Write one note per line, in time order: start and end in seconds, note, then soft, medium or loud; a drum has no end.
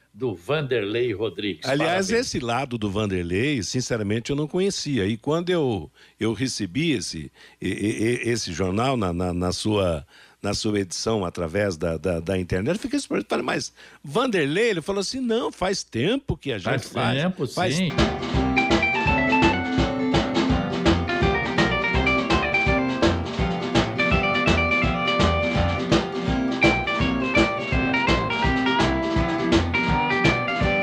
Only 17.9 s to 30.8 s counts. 17.90 18.17 G5 loud
17.97 18.19 D2 medium
17.97 18.20 F3 medium
17.97 18.20 B3 medium
17.97 18.19 F4 medium
17.97 18.17 G4 medium
17.97 kick medium
17.97 snare loud
17.97 hi-hat pedal medium
18.19 18.33 F3 medium
18.19 18.34 B3 medium
18.19 18.34 F4 medium
18.19 18.33 G4 medium
18.19 muted upright bass stroke medium
18.19 snare soft
18.27 snare soft
18.33 18.55 C2 medium
18.33 18.56 C3 medium
18.33 18.56 G3 medium
18.33 18.56 A#3 medium
18.33 18.57 E4 loud
18.33 18.55 G4 loud
18.33 kick loud
18.33 snare soft
18.56 18.70 A#3 soft
18.56 18.70 E4 medium
18.56 18.69 G4 medium
18.56 18.69 G5 loud
18.56 snare soft
18.69 18.91 E2 loud
18.69 18.92 G3 medium
18.69 18.93 A#3 medium
18.69 18.93 E4 medium
18.69 18.91 G4 medium
18.69 18.81 E5 medium
18.69 kick medium
18.69 snare loud
18.69 hi-hat pedal medium
18.83 18.95 G5 loud
18.91 19.07 E4 soft
18.91 19.06 G4 medium
18.91 19.06 A5 medium
18.91 muted upright bass stroke soft
18.91 snare soft
18.96 19.06 A#3 soft
18.96 snare soft
19.06 19.27 D2 medium
19.06 19.28 D3 medium
19.06 19.29 F#3 medium
19.06 19.29 C4 medium
19.06 19.28 D4 medium
19.06 19.26 A4 medium
19.06 19.18 A5 medium
19.06 kick loud
19.06 snare soft
19.18 19.29 E5 medium
19.27 19.40 C4 soft
19.27 19.41 D4 soft
19.27 19.41 A4 medium
19.27 muted upright bass stroke medium
19.27 snare soft
19.32 19.42 A5 medium
19.40 19.63 F#2 medium
19.40 19.64 F#3 medium
19.40 19.64 C4 medium
19.40 19.64 D4 medium
19.40 19.63 A4 medium
19.40 19.53 A5 medium
19.40 kick medium
19.40 snare loud
19.40 hi-hat pedal medium
19.53 19.89 F#5 loud
19.64 19.77 C4 soft
19.64 19.78 D4 medium
19.64 19.78 A4 medium
19.64 muted upright bass stroke medium
19.64 snare soft
19.71 snare soft
19.78 19.99 A2 medium
19.78 20.00 D3 medium
19.78 20.01 F#3 medium
19.78 20.01 C4 medium
19.78 20.00 D4 medium
19.78 19.98 A4 medium
19.78 kick loud
19.78 snare medium
19.99 20.11 C4 soft
19.99 20.13 D4 medium
19.99 20.13 A4 medium
19.99 muted upright bass stroke soft
20.11 20.36 G#2 loud
20.11 20.35 F#3 medium
20.11 20.36 C4 medium
20.11 20.35 D4 medium
20.11 20.33 A4 medium
20.11 kick medium
20.11 snare medium
20.11 hi-hat pedal medium
20.34 20.49 C4 medium
20.34 20.50 D4 medium
20.34 20.49 A4 medium
20.34 muted upright bass stroke medium
20.34 snare medium
20.48 20.72 G2 medium
20.48 20.72 G2 loud
20.48 20.72 D3 medium
20.48 20.72 F3 medium
20.48 20.71 B3 loud
20.48 20.71 F4 medium
20.48 20.69 G4 medium
20.48 kick loud
20.48 snare soft
20.70 20.83 F3 medium
20.70 20.84 B3 medium
20.70 20.86 F4 medium
20.70 20.85 G4 medium
20.70 muted upright bass stroke medium
20.70 snare soft
20.84 21.08 F2 medium
20.84 21.08 F3 medium
20.84 21.08 B3 medium
20.84 21.08 F4 medium
20.84 kick medium
20.84 snare loud
20.84 hi-hat pedal medium
20.88 21.06 G4 medium
21.07 21.21 B3 soft
21.07 21.21 F4 medium
21.07 21.21 G4 medium
21.07 muted upright bass stroke medium
21.07 snare soft
21.11 21.21 F3 soft
21.11 snare soft
21.21 21.44 D2 medium
21.21 21.44 G2 medium
21.21 21.44 D3 medium
21.21 21.45 F3 medium
21.21 21.45 B3 medium
21.21 21.43 F4 medium
21.21 21.34 G4 loud
21.21 21.42 G4 medium
21.21 kick loud
21.21 snare soft
21.35 21.46 A#4 medium
21.44 21.55 F3 medium
21.44 21.56 B3 medium
21.44 21.57 F4 medium
21.44 21.58 G4 medium
21.44 21.58 G4 loud
21.44 muted upright bass stroke medium
21.44 snare soft
21.56 21.80 B1 loud
21.56 21.80 F3 medium
21.56 21.80 B3 medium
21.56 21.79 F4 medium
21.56 21.77 G4 medium
21.56 21.70 A#4 medium
21.56 kick medium
21.56 snare loud
21.56 hi-hat pedal medium
21.71 21.83 D5 medium
21.79 21.93 F3 soft
21.79 21.94 B3 soft
21.79 21.94 F4 medium
21.79 21.93 G4 medium
21.79 snare soft
21.84 21.95 A#4 medium
21.84 snare soft
21.93 22.16 C2 medium
21.93 22.16 C3 medium
21.93 22.17 G3 medium
21.93 22.17 A#3 medium
21.93 22.16 E4 medium
21.93 22.14 G4 medium
21.93 22.06 C5 loud
21.93 kick loud
21.93 snare soft
22.06 22.20 D5 loud
22.06 snare soft
22.15 22.29 A#3 soft
22.15 22.30 E4 medium
22.15 22.30 G4 medium
22.15 muted upright bass stroke medium
22.15 snare soft
22.20 22.30 C#5 loud
22.29 22.52 D2 loud
22.29 22.52 G3 medium
22.29 22.53 A#3 medium
22.29 22.52 E4 medium
22.29 22.42 C5 medium
22.29 kick medium
22.29 snare loud
22.29 hi-hat pedal medium
22.33 22.51 G4 medium
22.42 22.54 D5 medium
22.52 22.65 A#3 soft
22.52 22.66 E4 medium
22.52 22.66 G4 medium
22.52 22.66 G5 medium
22.52 muted upright bass stroke medium
22.52 snare soft
22.59 snare soft
22.66 22.89 C3 medium
22.66 22.89 G3 medium
22.66 22.89 A#3 medium
22.66 22.89 E4 medium
22.66 22.87 G4 medium
22.66 22.78 D5 medium
22.66 kick loud
22.66 snare soft
22.78 23.13 C5 loud
22.88 23.02 A#3 soft
22.88 23.02 E4 medium
22.88 23.02 G4 medium
22.88 muted upright bass stroke soft
22.88 snare soft
23.01 23.25 F2 medium
23.01 23.24 G3 medium
23.01 23.25 A#3 medium
23.01 23.24 E4 medium
23.01 23.22 G4 medium
23.01 kick medium
23.01 snare loud
23.01 hi-hat pedal loud
23.24 23.39 A#3 soft
23.24 23.39 E4 medium
23.24 23.38 G4 soft
23.24 snare soft
23.32 snare soft
23.38 23.61 G2 loud
23.38 23.61 D3 medium
23.38 23.61 F3 loud
23.38 23.61 B3 loud
23.38 23.60 F4 medium
23.38 23.59 G4 loud
23.38 kick loud
23.38 snare soft
23.50 snare soft
23.60 23.72 F3 medium
23.60 23.73 B3 medium
23.60 23.74 F4 medium
23.60 23.74 G4 medium
23.60 muted upright bass stroke soft
23.60 snare soft
23.73 23.97 A2 loud
23.73 23.96 F3 medium
23.73 23.97 B3 medium
23.73 23.96 F4 medium
23.73 23.94 G4 medium
23.73 kick medium
23.73 snare loud
23.73 hi-hat pedal loud
23.95 24.10 F3 soft
23.95 24.11 B3 medium
23.95 24.11 F4 medium
23.95 24.10 G4 medium
23.95 muted upright bass stroke medium
23.95 snare soft
24.00 24.11 D5 loud
24.05 snare soft
24.10 24.33 G2 medium
24.10 24.33 D3 medium
24.10 24.34 F3 medium
24.10 24.34 B3 medium
24.10 24.33 F4 medium
24.10 24.32 G4 loud
24.10 24.23 E5 loud
24.10 kick loud
24.10 snare soft
24.23 24.34 D5 medium
24.34 24.45 F3 medium
24.34 24.47 B3 medium
24.34 24.48 F4 medium
24.34 24.47 G4 medium
24.34 24.46 D5 loud
24.34 muted upright bass stroke medium
24.34 snare soft
24.46 24.69 E2 loud
24.46 24.69 F3 medium
24.46 24.70 B3 medium
24.46 24.69 F4 medium
24.46 24.67 G4 medium
24.46 24.57 E5 medium
24.46 kick medium
24.46 snare loud
24.46 hi-hat pedal medium
24.58 24.70 D5 medium
24.68 24.82 F3 soft
24.68 24.82 B3 soft
24.68 24.82 F4 medium
24.68 24.83 G4 medium
24.68 24.82 D5 medium
24.68 snare soft
24.77 snare soft
24.82 25.05 D2 loud
24.82 25.05 G2 medium
24.82 25.05 D3 medium
24.82 25.06 F3 medium
24.82 25.06 B3 medium
24.82 25.05 F4 medium
24.82 25.04 G4 medium
24.82 24.94 E5 loud
24.82 kick loud
24.82 snare soft
24.94 25.06 D5 medium
25.05 25.17 F3 soft
25.05 25.19 B3 medium
25.05 25.19 F4 medium
25.05 25.19 G4 medium
25.05 25.77 D5 loud
25.05 muted upright bass stroke soft
25.05 snare soft
25.18 25.41 E2 loud
25.18 25.41 F3 medium
25.18 25.41 B3 medium
25.18 25.40 F4 medium
25.18 25.39 G4 medium
25.18 kick medium
25.18 snare loud
25.18 hi-hat pedal loud
25.40 25.53 F3 soft
25.40 25.53 B3 soft
25.40 25.54 F4 medium
25.40 25.54 G4 medium
25.40 muted upright bass stroke medium
25.40 snare soft
25.49 25.77 G2 loud
25.49 snare soft
25.53 25.77 F2 medium
25.53 25.77 D3 medium
25.53 25.78 F3 medium
25.53 25.78 B3 loud
25.53 25.77 F4 loud
25.53 25.76 G4 loud
25.53 kick loud
25.53 snare soft
25.68 snare soft
25.77 25.88 F3 medium
25.77 25.90 B3 medium
25.77 25.91 F4 medium
25.77 25.91 G4 medium
25.77 snare soft
25.89 26.13 F3 medium
25.89 26.14 B3 medium
25.89 26.13 F4 medium
25.89 26.11 G4 medium
25.89 kick medium
25.89 snare loud
25.89 hi-hat pedal medium
26.12 26.26 F3 medium
26.12 26.26 B3 medium
26.12 26.27 F4 medium
26.12 26.27 G4 medium
26.12 muted upright bass stroke soft
26.12 snare soft
26.21 snare soft
26.25 26.49 C2 medium
26.25 26.49 C3 medium
26.25 26.49 G3 medium
26.25 26.50 A#3 medium
26.25 26.49 E4 medium
26.25 26.47 G4 loud
26.25 kick loud
26.25 snare soft
26.48 26.61 A#3 soft
26.48 26.62 E4 medium
26.48 26.62 G4 medium
26.48 muted upright bass stroke soft
26.48 snare soft
26.60 26.85 B1 loud
26.60 26.85 G3 medium
26.60 26.85 A#3 medium
26.60 26.85 E4 medium
26.60 26.83 G4 medium
26.60 26.85 G5 loud
26.60 kick medium
26.60 snare loud
26.60 hi-hat pedal medium
26.84 26.97 A#3 soft
26.84 26.99 E4 medium
26.84 26.99 G4 medium
26.84 27.00 D5 loud
26.84 snare soft
26.94 snare soft
26.98 27.22 A#1 medium
26.98 27.21 C3 medium
26.98 27.22 G3 medium
26.98 27.22 A#3 medium
26.98 27.20 E4 medium
26.98 27.19 G4 medium
26.98 27.22 C#5 loud
26.98 kick loud
26.98 snare soft
27.20 27.34 A#3 soft
27.20 27.35 E4 medium
27.20 27.35 G4 medium
27.20 27.35 C5 loud
27.20 muted upright bass stroke medium
27.20 snare soft
27.34 27.57 A1 loud
27.34 27.58 G3 medium
27.34 27.58 A#3 medium
27.34 27.58 E4 medium
27.34 27.56 G4 medium
27.34 27.58 D5 loud
27.34 kick medium
27.34 snare loud
27.34 hi-hat pedal medium
27.57 27.71 A#3 soft
27.57 27.71 E4 medium
27.57 27.71 G4 medium
27.57 27.72 C#5 loud
27.57 muted upright bass stroke soft
27.57 snare soft
27.66 snare soft
27.71 27.94 G1 loud
27.71 27.94 C3 medium
27.71 27.95 G3 medium
27.71 27.95 A#3 medium
27.71 27.94 E4 medium
27.71 27.92 G4 loud
27.71 27.93 C5 loud
27.71 kick loud
27.71 snare soft
27.93 28.07 A#3 soft
27.93 28.08 E4 soft
27.93 28.07 G4 medium
27.93 28.07 A#4 loud
27.93 snare soft
28.07 28.30 A1 loud
28.07 28.30 G3 medium
28.07 28.31 A#3 medium
28.07 28.31 E4 medium
28.07 28.30 G4 medium
28.07 28.29 C5 loud
28.07 kick medium
28.07 snare loud
28.07 hi-hat pedal medium
28.30 28.44 A#3 soft
28.30 28.45 E4 medium
28.30 28.44 G4 medium
28.30 28.43 A#4 medium
28.30 muted upright bass stroke medium
28.30 snare soft
28.38 snare soft
28.42 28.67 C3 medium
28.42 28.67 G3 medium
28.42 28.67 A#3 medium
28.42 28.66 E4 medium
28.42 28.65 G4 loud
28.42 kick loud
28.42 snare soft
28.55 snare soft
28.66 28.79 A#3 soft
28.66 28.80 E4 medium
28.66 28.80 G4 medium
28.66 28.80 A#4 loud
28.66 snare soft
28.79 29.02 C2 loud
28.79 29.02 G3 medium
28.79 29.03 A#3 medium
28.79 29.50 E4 loud
28.79 29.03 E4 medium
28.79 29.01 G4 medium
28.79 kick medium
28.79 snare loud
28.79 hi-hat pedal medium
29.02 29.17 A#3 soft
29.02 29.17 E4 medium
29.02 29.16 G4 medium
29.02 snare soft
29.09 snare soft
29.16 29.39 G2 medium
29.16 29.37 G2 medium
29.16 29.39 D3 medium
29.16 29.39 F3 medium
29.16 29.39 B3 medium
29.16 29.38 D4 medium
29.16 29.37 G4 medium
29.16 kick loud
29.16 snare soft
29.28 snare soft
29.38 29.51 F3 medium
29.38 29.52 B3 medium
29.38 29.53 D4 medium
29.38 29.52 G4 medium
29.38 muted upright bass stroke soft
29.38 snare soft
29.52 29.74 F2 loud
29.52 29.75 F3 medium
29.52 29.75 B3 medium
29.52 29.75 D4 medium
29.52 29.73 G4 medium
29.52 kick loud
29.52 snare loud
29.52 hi-hat pedal medium
29.74 29.87 F3 soft
29.74 29.88 B3 soft
29.74 29.88 D4 medium
29.74 29.88 G4 medium
29.74 30.10 A#4 medium
29.74 snare soft
29.82 snare soft
29.87 30.11 G2 medium
29.87 30.11 D3 medium
29.87 30.11 F3 medium
29.87 30.11 B3 medium
29.87 30.11 D4 medium
29.87 30.10 G4 medium
29.87 kick loud
29.87 snare soft
30.10 30.23 B3 medium
30.10 30.25 D4 soft
30.10 30.24 G4 loud
30.10 30.25 G4 medium
30.10 muted upright bass stroke medium
30.10 snare soft
30.15 30.23 F3 soft
30.24 30.47 B2 loud
30.24 30.47 F3 medium
30.24 30.47 B3 medium
30.24 30.48 D4 medium
30.24 30.48 G4 medium
30.24 30.46 D5 loud
30.24 kick medium
30.24 snare loud
30.24 hi-hat pedal medium
30.48 30.61 F3 soft
30.48 30.62 B3 medium
30.48 30.62 D4 medium
30.48 30.62 G4 medium
30.48 30.60 F5 medium
30.48 muted upright bass stroke medium
30.48 snare soft
30.54 snare soft
30.60 30.83 G2 medium
30.60 30.83 G2 loud
30.60 30.83 D3 medium
30.60 30.83 F3 medium
30.60 30.83 B3 medium
30.60 30.83 D4 medium
30.60 30.82 G4 medium
30.60 30.83 D5 loud
30.60 kick loud
30.60 snare soft